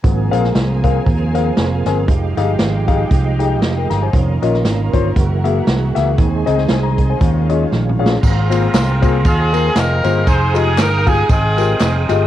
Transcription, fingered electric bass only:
X:1
M:4/4
L:1/8
Q:"Swing" 1/4=117
K:Fm
V:1 name="Fingered electric bass" clef=bass
A,,, B,,, C,,2 E,,2 F,,, G,,, | F,,, G,,, A,,,2 C,,2 F,,, G,,, | F,,, B,,, A,,, G,,, _G,,,2 C,, D,, | E,, D,, C,,2 E,,2 B,,,2 |
A,,,2 C,,2 E,,2 F,,, G,,, | F,,,2 G,,,2 A,,,2 F,,, G,,, |]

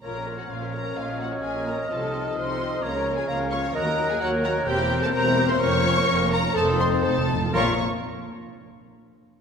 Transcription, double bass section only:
X:1
M:4/4
L:1/8
Q:1/4=128
K:Bbm
V:1 name="Double bass section" clef=bass
B,,,2 B,,,2 B,,,2 B,,,2 | C,,2 C,,2 D,,2 D,,2 | E,,2 E,,2 =E,,,2 E,,,2 | F,,,2 F,,,2 F,,,2 F,,,2 |
B,,, z6 z |]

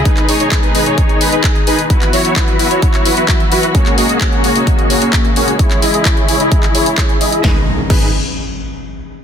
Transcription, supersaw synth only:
X:1
M:4/4
L:1/16
Q:1/4=130
K:G#m
V:1 name="Supersaw synth"
[DGB]2 [DGc] [DGc] [DGB]2 [DGB] [DGc] [DGc]2 [DGB] [DGB] [DGd] z [DGB] z | [EFB]2 [EFc] [EFc] [EFB]2 [EFB] [EFc] [EFc]2 [EFB] [EFB] [EFe] z [EFB] z | [A,CFGc]2 [A,CFGd] [A,CFGd] [A,CFGc]2 [A,CFGc] [A,CFGd] [A,CFGd]2 [A,CFGc] [A,CFGc] [A,CFGe] z [A,CFGc] z | [EGc]2 [EGd] [EGd] [EGc]2 [EGc] [EGd] [EGd]2 [EGc] z [EGc]2 [EGd]2 |
[DGB] z3 [DGB]2 z8 z2 |]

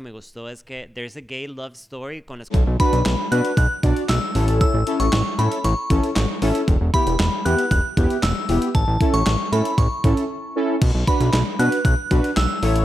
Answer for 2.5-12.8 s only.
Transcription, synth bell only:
X:1
M:4/4
L:1/16
Q:1/4=116
K:Bm
V:1 name="Synth bell"
z2 b4 f'2 f'4 e'4 | e'3 c'3 b2 c'6 z2 | z2 b4 f'2 f'4 e'4 | a3 c'3 b2 c'6 z2 |
z2 b4 f'2 f'4 e'4 |]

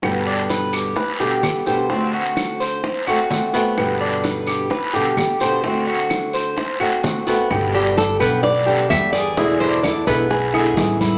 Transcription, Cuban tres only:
X:1
M:4/4
L:1/8
Q:1/4=128
K:G
V:1 name="Cuban tres"
z D B G B G2 c | C F2 c2 F2 B,- | B, D B G B G2 c | C F2 c2 F2 B, |
z D2 B,2 D2 _A | ^G, D2 B,2 ^G2 E |]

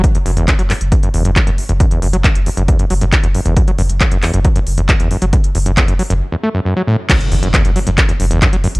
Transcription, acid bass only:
X:1
M:4/4
L:1/16
Q:1/4=136
K:F#m
V:1 name="Acid bass" clef=bass
z E,, F,, E,, F,, F, F,, z E,, F,, E,, F,, F, F,, z E,, | F,, E,, F,, F, F,, z E,, F,, E,, F,, F, F,, z E,, F,, E,, | F,, F, F,, z E,, F,, E,, F,, F, F,, z E,, F,, E,, F,, F, | F,, z E,, F,, E,, F,, F, F,, z E,, A, F,, F,, F, A,, z |
F,, z E,, F,, E,, F,, F, F,, z E,, F,, E,, z F, F,, z |]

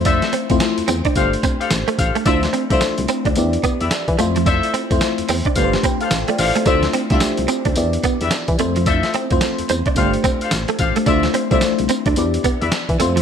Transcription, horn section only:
X:1
M:4/4
L:1/16
Q:"Swing 16ths" 1/4=109
K:Flyd
V:1 name="Horn section"
[FAce]2 z6 [GAcf] z2 [GAcf] z2 [GAcf] z | [Fcde] z2 [Fcde] z6 z [GBde] z4 | [FAce]2 z6 [GAcf] z2 [GAcf] z2 [GAcf] z | [Fcde] z2 [Fcde] z6 z [GBde] z4 |
[FAce]2 z6 [GAcf] z2 [GAcf] z2 [GAcf] z | [Fcde] z2 [Fcde] z6 z [GBde] z4 |]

